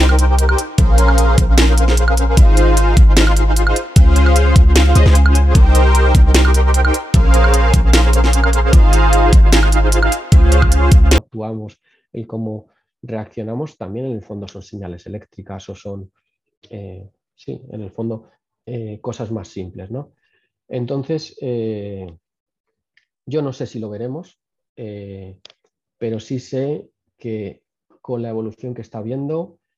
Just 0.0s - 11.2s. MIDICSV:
0, 0, Header, 1, 4, 480
1, 0, Start_track
1, 0, Tempo, 397351
1, 946, Time_signature, 4, 2, 24, 8
1, 13505, End_track
2, 0, Start_track
2, 0, Title_t, "Analog polysynth"
2, 0, Program_c, 0, 90
2, 0, Note_on_c, 0, 63, 80
2, 0, Note_on_c, 0, 67, 73
2, 0, Note_on_c, 0, 70, 74
2, 0, Note_on_c, 0, 72, 78
2, 0, Note_on_c, 0, 79, 91
2, 691, Note_off_c, 0, 63, 0
2, 692, Note_off_c, 0, 67, 0
2, 692, Note_off_c, 0, 70, 0
2, 692, Note_off_c, 0, 72, 0
2, 692, Note_off_c, 0, 79, 0
2, 944, Note_on_c, 0, 61, 87
2, 945, Note_on_c, 0, 72, 81
2, 946, Note_on_c, 0, 68, 78
2, 946, Note_on_c, 0, 70, 82
2, 946, Note_on_c, 0, 77, 100
2, 1638, Note_off_c, 0, 61, 0
2, 1638, Note_off_c, 0, 68, 0
2, 1638, Note_off_c, 0, 70, 0
2, 1638, Note_off_c, 0, 72, 0
2, 1638, Note_off_c, 0, 77, 0
2, 1664, Note_on_c, 0, 61, 79
2, 1664, Note_on_c, 0, 70, 76
2, 1664, Note_on_c, 0, 72, 77
2, 1664, Note_on_c, 0, 77, 96
2, 1665, Note_on_c, 0, 68, 76
2, 2837, Note_off_c, 0, 70, 0
2, 2837, Note_off_c, 0, 72, 0
2, 2838, Note_off_c, 0, 61, 0
2, 2838, Note_off_c, 0, 68, 0
2, 2838, Note_off_c, 0, 77, 0
2, 2865, Note_on_c, 0, 63, 85
2, 2865, Note_on_c, 0, 65, 78
2, 2866, Note_on_c, 0, 68, 81
2, 2866, Note_on_c, 0, 72, 82
2, 2866, Note_on_c, 0, 77, 99
2, 3558, Note_off_c, 0, 63, 0
2, 3558, Note_off_c, 0, 65, 0
2, 3558, Note_off_c, 0, 72, 0
2, 3558, Note_off_c, 0, 77, 0
2, 3559, Note_off_c, 0, 68, 0
2, 3583, Note_on_c, 0, 77, 96
2, 3584, Note_on_c, 0, 63, 88
2, 3584, Note_on_c, 0, 65, 72
2, 3584, Note_on_c, 0, 68, 77
2, 3584, Note_on_c, 0, 72, 75
2, 4531, Note_off_c, 0, 63, 0
2, 4531, Note_off_c, 0, 65, 0
2, 4531, Note_off_c, 0, 68, 0
2, 4531, Note_off_c, 0, 72, 0
2, 4531, Note_off_c, 0, 77, 0
2, 4784, Note_on_c, 0, 65, 86
2, 4785, Note_on_c, 0, 61, 88
2, 4785, Note_on_c, 0, 68, 79
2, 4785, Note_on_c, 0, 72, 83
2, 4785, Note_on_c, 0, 77, 96
2, 5478, Note_off_c, 0, 61, 0
2, 5478, Note_off_c, 0, 65, 0
2, 5478, Note_off_c, 0, 68, 0
2, 5478, Note_off_c, 0, 72, 0
2, 5478, Note_off_c, 0, 77, 0
2, 5505, Note_on_c, 0, 68, 76
2, 5505, Note_on_c, 0, 72, 74
2, 5506, Note_on_c, 0, 61, 82
2, 5506, Note_on_c, 0, 65, 76
2, 5506, Note_on_c, 0, 77, 90
2, 5963, Note_off_c, 0, 61, 0
2, 5963, Note_off_c, 0, 65, 0
2, 5963, Note_off_c, 0, 68, 0
2, 5963, Note_off_c, 0, 72, 0
2, 5963, Note_off_c, 0, 77, 0
2, 5985, Note_on_c, 0, 68, 86
2, 5986, Note_on_c, 0, 61, 95
2, 5986, Note_on_c, 0, 65, 84
2, 5986, Note_on_c, 0, 72, 83
2, 5986, Note_on_c, 0, 75, 103
2, 6081, Note_off_c, 0, 61, 0
2, 6081, Note_off_c, 0, 65, 0
2, 6081, Note_off_c, 0, 68, 0
2, 6081, Note_off_c, 0, 75, 0
2, 6082, Note_off_c, 0, 72, 0
2, 6109, Note_on_c, 0, 72, 70
2, 6110, Note_on_c, 0, 61, 79
2, 6110, Note_on_c, 0, 65, 72
2, 6110, Note_on_c, 0, 68, 68
2, 6110, Note_on_c, 0, 80, 86
2, 6677, Note_off_c, 0, 61, 0
2, 6677, Note_off_c, 0, 68, 0
2, 6677, Note_off_c, 0, 72, 0
2, 6678, Note_off_c, 0, 65, 0
2, 6678, Note_off_c, 0, 80, 0
2, 6703, Note_on_c, 0, 63, 84
2, 6703, Note_on_c, 0, 67, 78
2, 6703, Note_on_c, 0, 70, 80
2, 6703, Note_on_c, 0, 72, 82
2, 6704, Note_on_c, 0, 79, 102
2, 7397, Note_off_c, 0, 63, 0
2, 7397, Note_off_c, 0, 67, 0
2, 7397, Note_off_c, 0, 70, 0
2, 7397, Note_off_c, 0, 72, 0
2, 7397, Note_off_c, 0, 79, 0
2, 7423, Note_on_c, 0, 67, 80
2, 7423, Note_on_c, 0, 70, 77
2, 7424, Note_on_c, 0, 63, 81
2, 7424, Note_on_c, 0, 72, 77
2, 7424, Note_on_c, 0, 79, 94
2, 8371, Note_off_c, 0, 63, 0
2, 8371, Note_off_c, 0, 67, 0
2, 8371, Note_off_c, 0, 70, 0
2, 8371, Note_off_c, 0, 72, 0
2, 8371, Note_off_c, 0, 79, 0
2, 8625, Note_on_c, 0, 68, 80
2, 8626, Note_on_c, 0, 61, 86
2, 8626, Note_on_c, 0, 70, 80
2, 8626, Note_on_c, 0, 72, 83
2, 8626, Note_on_c, 0, 77, 100
2, 9318, Note_off_c, 0, 68, 0
2, 9318, Note_off_c, 0, 70, 0
2, 9318, Note_off_c, 0, 72, 0
2, 9318, Note_off_c, 0, 77, 0
2, 9319, Note_off_c, 0, 61, 0
2, 9344, Note_on_c, 0, 61, 83
2, 9344, Note_on_c, 0, 68, 74
2, 9344, Note_on_c, 0, 70, 74
2, 9344, Note_on_c, 0, 72, 78
2, 9344, Note_on_c, 0, 77, 91
2, 10517, Note_off_c, 0, 61, 0
2, 10517, Note_off_c, 0, 77, 0
2, 10518, Note_off_c, 0, 68, 0
2, 10518, Note_off_c, 0, 70, 0
2, 10518, Note_off_c, 0, 72, 0
2, 10545, Note_on_c, 0, 63, 93
2, 10545, Note_on_c, 0, 65, 85
2, 10545, Note_on_c, 0, 68, 81
2, 10545, Note_on_c, 0, 72, 79
2, 10545, Note_on_c, 0, 77, 96
2, 11238, Note_off_c, 0, 63, 0
2, 11238, Note_off_c, 0, 65, 0
2, 11238, Note_off_c, 0, 68, 0
2, 11238, Note_off_c, 0, 72, 0
2, 11238, Note_off_c, 0, 77, 0
2, 11264, Note_on_c, 0, 63, 88
2, 11264, Note_on_c, 0, 65, 75
2, 11264, Note_on_c, 0, 68, 77
2, 11264, Note_on_c, 0, 72, 74
2, 11264, Note_on_c, 0, 77, 96
2, 12211, Note_off_c, 0, 63, 0
2, 12211, Note_off_c, 0, 65, 0
2, 12211, Note_off_c, 0, 68, 0
2, 12211, Note_off_c, 0, 72, 0
2, 12211, Note_off_c, 0, 77, 0
2, 12466, Note_on_c, 0, 65, 82
2, 12466, Note_on_c, 0, 72, 79
2, 12467, Note_on_c, 0, 61, 91
2, 12467, Note_on_c, 0, 68, 77
2, 12467, Note_on_c, 0, 77, 92
2, 13159, Note_off_c, 0, 61, 0
2, 13159, Note_off_c, 0, 65, 0
2, 13159, Note_off_c, 0, 68, 0
2, 13159, Note_off_c, 0, 72, 0
2, 13159, Note_off_c, 0, 77, 0
2, 13187, Note_on_c, 0, 68, 76
2, 13187, Note_on_c, 0, 72, 76
2, 13187, Note_on_c, 0, 77, 88
2, 13188, Note_on_c, 0, 61, 83
2, 13188, Note_on_c, 0, 65, 74
2, 13505, Note_off_c, 0, 61, 0
2, 13505, Note_off_c, 0, 65, 0
2, 13505, Note_off_c, 0, 68, 0
2, 13505, Note_off_c, 0, 72, 0
2, 13505, Note_off_c, 0, 77, 0
2, 13505, End_track
3, 0, Start_track
3, 0, Title_t, "808-style bass"
3, 0, Program_c, 1, 38
3, 0, Note_on_c, 1, 36, 99
3, 670, Note_off_c, 1, 36, 0
3, 946, Note_on_c, 1, 34, 101
3, 1643, Note_off_c, 1, 34, 0
3, 1666, Note_on_c, 1, 34, 97
3, 2843, Note_off_c, 1, 34, 0
3, 2867, Note_on_c, 1, 32, 100
3, 3563, Note_off_c, 1, 32, 0
3, 3587, Note_on_c, 1, 32, 99
3, 4509, Note_off_c, 1, 32, 0
3, 4786, Note_on_c, 1, 37, 102
3, 5483, Note_off_c, 1, 37, 0
3, 5507, Note_on_c, 1, 37, 103
3, 5963, Note_off_c, 1, 37, 0
3, 5986, Note_on_c, 1, 37, 98
3, 6087, Note_off_c, 1, 37, 0
3, 6110, Note_on_c, 1, 37, 100
3, 6682, Note_off_c, 1, 37, 0
3, 6706, Note_on_c, 1, 36, 105
3, 7403, Note_off_c, 1, 36, 0
3, 7426, Note_on_c, 1, 36, 99
3, 8349, Note_off_c, 1, 36, 0
3, 8626, Note_on_c, 1, 34, 97
3, 9323, Note_off_c, 1, 34, 0
3, 9347, Note_on_c, 1, 34, 102
3, 10523, Note_off_c, 1, 34, 0
3, 10547, Note_on_c, 1, 32, 102
3, 11244, Note_off_c, 1, 32, 0
3, 11267, Note_on_c, 1, 32, 98
3, 12190, Note_off_c, 1, 32, 0
3, 12467, Note_on_c, 1, 37, 104
3, 13164, Note_off_c, 1, 37, 0
3, 13187, Note_on_c, 1, 37, 99
3, 13505, Note_off_c, 1, 37, 0
3, 13505, End_track
4, 0, Start_track
4, 0, Title_t, "Drums"
4, 111, Note_on_c, 9, 76, 64
4, 226, Note_on_c, 9, 42, 69
4, 232, Note_off_c, 9, 76, 0
4, 346, Note_off_c, 9, 42, 0
4, 466, Note_on_c, 9, 42, 87
4, 587, Note_off_c, 9, 42, 0
4, 591, Note_on_c, 9, 76, 76
4, 706, Note_on_c, 9, 42, 66
4, 712, Note_off_c, 9, 76, 0
4, 827, Note_off_c, 9, 42, 0
4, 944, Note_on_c, 9, 42, 84
4, 947, Note_on_c, 9, 36, 125
4, 1065, Note_off_c, 9, 42, 0
4, 1068, Note_off_c, 9, 36, 0
4, 1185, Note_on_c, 9, 42, 72
4, 1305, Note_off_c, 9, 42, 0
4, 1310, Note_on_c, 9, 76, 59
4, 1425, Note_on_c, 9, 42, 89
4, 1431, Note_off_c, 9, 76, 0
4, 1546, Note_off_c, 9, 42, 0
4, 1665, Note_on_c, 9, 42, 73
4, 1667, Note_on_c, 9, 36, 105
4, 1786, Note_off_c, 9, 42, 0
4, 1787, Note_off_c, 9, 36, 0
4, 1904, Note_on_c, 9, 38, 127
4, 1904, Note_on_c, 9, 42, 91
4, 2025, Note_off_c, 9, 38, 0
4, 2025, Note_off_c, 9, 42, 0
4, 2145, Note_on_c, 9, 42, 71
4, 2266, Note_off_c, 9, 42, 0
4, 2271, Note_on_c, 9, 38, 36
4, 2385, Note_on_c, 9, 42, 88
4, 2391, Note_off_c, 9, 38, 0
4, 2506, Note_off_c, 9, 42, 0
4, 2511, Note_on_c, 9, 76, 73
4, 2626, Note_on_c, 9, 42, 64
4, 2631, Note_off_c, 9, 76, 0
4, 2747, Note_off_c, 9, 42, 0
4, 2866, Note_on_c, 9, 42, 83
4, 2867, Note_on_c, 9, 36, 119
4, 2987, Note_off_c, 9, 36, 0
4, 2987, Note_off_c, 9, 42, 0
4, 3106, Note_on_c, 9, 42, 66
4, 3227, Note_off_c, 9, 42, 0
4, 3347, Note_on_c, 9, 42, 89
4, 3467, Note_off_c, 9, 42, 0
4, 3586, Note_on_c, 9, 42, 68
4, 3587, Note_on_c, 9, 36, 113
4, 3707, Note_off_c, 9, 36, 0
4, 3707, Note_off_c, 9, 42, 0
4, 3825, Note_on_c, 9, 38, 127
4, 3825, Note_on_c, 9, 42, 84
4, 3946, Note_off_c, 9, 38, 0
4, 3946, Note_off_c, 9, 42, 0
4, 3951, Note_on_c, 9, 76, 60
4, 4066, Note_on_c, 9, 42, 67
4, 4072, Note_off_c, 9, 76, 0
4, 4186, Note_off_c, 9, 42, 0
4, 4306, Note_on_c, 9, 42, 86
4, 4427, Note_off_c, 9, 42, 0
4, 4430, Note_on_c, 9, 76, 72
4, 4545, Note_on_c, 9, 42, 67
4, 4551, Note_off_c, 9, 76, 0
4, 4666, Note_off_c, 9, 42, 0
4, 4784, Note_on_c, 9, 42, 76
4, 4787, Note_on_c, 9, 36, 124
4, 4905, Note_off_c, 9, 42, 0
4, 4908, Note_off_c, 9, 36, 0
4, 5025, Note_on_c, 9, 42, 65
4, 5146, Note_off_c, 9, 42, 0
4, 5151, Note_on_c, 9, 76, 59
4, 5264, Note_on_c, 9, 42, 77
4, 5271, Note_off_c, 9, 76, 0
4, 5385, Note_off_c, 9, 42, 0
4, 5506, Note_on_c, 9, 42, 66
4, 5507, Note_on_c, 9, 36, 112
4, 5626, Note_off_c, 9, 42, 0
4, 5627, Note_off_c, 9, 36, 0
4, 5745, Note_on_c, 9, 38, 127
4, 5745, Note_on_c, 9, 42, 80
4, 5866, Note_off_c, 9, 38, 0
4, 5866, Note_off_c, 9, 42, 0
4, 5985, Note_on_c, 9, 42, 65
4, 6105, Note_off_c, 9, 42, 0
4, 6110, Note_on_c, 9, 38, 36
4, 6224, Note_on_c, 9, 42, 79
4, 6231, Note_off_c, 9, 38, 0
4, 6344, Note_off_c, 9, 42, 0
4, 6350, Note_on_c, 9, 76, 72
4, 6465, Note_on_c, 9, 42, 62
4, 6471, Note_off_c, 9, 76, 0
4, 6585, Note_off_c, 9, 42, 0
4, 6705, Note_on_c, 9, 42, 74
4, 6706, Note_on_c, 9, 36, 112
4, 6826, Note_off_c, 9, 42, 0
4, 6827, Note_off_c, 9, 36, 0
4, 6945, Note_on_c, 9, 42, 63
4, 7065, Note_off_c, 9, 42, 0
4, 7185, Note_on_c, 9, 42, 79
4, 7306, Note_off_c, 9, 42, 0
4, 7425, Note_on_c, 9, 42, 60
4, 7426, Note_on_c, 9, 36, 105
4, 7546, Note_off_c, 9, 42, 0
4, 7547, Note_off_c, 9, 36, 0
4, 7665, Note_on_c, 9, 38, 127
4, 7665, Note_on_c, 9, 42, 79
4, 7785, Note_off_c, 9, 38, 0
4, 7785, Note_off_c, 9, 42, 0
4, 7790, Note_on_c, 9, 76, 65
4, 7905, Note_on_c, 9, 42, 64
4, 7911, Note_off_c, 9, 76, 0
4, 8026, Note_off_c, 9, 42, 0
4, 8145, Note_on_c, 9, 42, 79
4, 8266, Note_off_c, 9, 42, 0
4, 8271, Note_on_c, 9, 76, 78
4, 8386, Note_on_c, 9, 42, 59
4, 8392, Note_off_c, 9, 76, 0
4, 8507, Note_off_c, 9, 42, 0
4, 8625, Note_on_c, 9, 42, 75
4, 8626, Note_on_c, 9, 36, 115
4, 8745, Note_off_c, 9, 42, 0
4, 8747, Note_off_c, 9, 36, 0
4, 8865, Note_on_c, 9, 42, 64
4, 8985, Note_off_c, 9, 42, 0
4, 8990, Note_on_c, 9, 76, 61
4, 9104, Note_on_c, 9, 42, 80
4, 9111, Note_off_c, 9, 76, 0
4, 9225, Note_off_c, 9, 42, 0
4, 9345, Note_on_c, 9, 42, 61
4, 9347, Note_on_c, 9, 36, 97
4, 9466, Note_off_c, 9, 42, 0
4, 9467, Note_off_c, 9, 36, 0
4, 9585, Note_on_c, 9, 38, 114
4, 9585, Note_on_c, 9, 42, 80
4, 9706, Note_off_c, 9, 38, 0
4, 9706, Note_off_c, 9, 42, 0
4, 9825, Note_on_c, 9, 42, 66
4, 9946, Note_off_c, 9, 42, 0
4, 9952, Note_on_c, 9, 38, 34
4, 10066, Note_on_c, 9, 42, 84
4, 10073, Note_off_c, 9, 38, 0
4, 10187, Note_off_c, 9, 42, 0
4, 10191, Note_on_c, 9, 76, 83
4, 10307, Note_on_c, 9, 42, 63
4, 10312, Note_off_c, 9, 76, 0
4, 10427, Note_off_c, 9, 42, 0
4, 10547, Note_on_c, 9, 36, 113
4, 10547, Note_on_c, 9, 42, 80
4, 10667, Note_off_c, 9, 42, 0
4, 10668, Note_off_c, 9, 36, 0
4, 10787, Note_on_c, 9, 42, 63
4, 10908, Note_off_c, 9, 42, 0
4, 11027, Note_on_c, 9, 42, 81
4, 11148, Note_off_c, 9, 42, 0
4, 11267, Note_on_c, 9, 36, 105
4, 11267, Note_on_c, 9, 42, 68
4, 11388, Note_off_c, 9, 36, 0
4, 11388, Note_off_c, 9, 42, 0
4, 11506, Note_on_c, 9, 38, 115
4, 11506, Note_on_c, 9, 42, 82
4, 11627, Note_off_c, 9, 38, 0
4, 11627, Note_off_c, 9, 42, 0
4, 11632, Note_on_c, 9, 76, 67
4, 11747, Note_on_c, 9, 42, 65
4, 11753, Note_off_c, 9, 76, 0
4, 11867, Note_off_c, 9, 42, 0
4, 11986, Note_on_c, 9, 42, 80
4, 12107, Note_off_c, 9, 42, 0
4, 12111, Note_on_c, 9, 76, 83
4, 12227, Note_on_c, 9, 42, 64
4, 12232, Note_off_c, 9, 76, 0
4, 12347, Note_off_c, 9, 42, 0
4, 12467, Note_on_c, 9, 42, 80
4, 12468, Note_on_c, 9, 36, 115
4, 12588, Note_off_c, 9, 42, 0
4, 12589, Note_off_c, 9, 36, 0
4, 12707, Note_on_c, 9, 42, 70
4, 12828, Note_off_c, 9, 42, 0
4, 12832, Note_on_c, 9, 76, 65
4, 12833, Note_on_c, 9, 36, 60
4, 12947, Note_on_c, 9, 42, 83
4, 12953, Note_off_c, 9, 76, 0
4, 12954, Note_off_c, 9, 36, 0
4, 13068, Note_off_c, 9, 42, 0
4, 13186, Note_on_c, 9, 42, 65
4, 13188, Note_on_c, 9, 36, 102
4, 13307, Note_off_c, 9, 42, 0
4, 13309, Note_off_c, 9, 36, 0
4, 13425, Note_on_c, 9, 38, 114
4, 13425, Note_on_c, 9, 42, 85
4, 13505, Note_off_c, 9, 38, 0
4, 13505, Note_off_c, 9, 42, 0
4, 13505, End_track
0, 0, End_of_file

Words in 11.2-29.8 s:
actuamos, el cómo reaccionamos, también en el fondo son señales eléctricas o son, eh, sí, en el fondo eh, cosas más simples. ¿no? Entonces, eh, yo no sé si lo veremos, pero sí sé que con la evolución que está habiendo,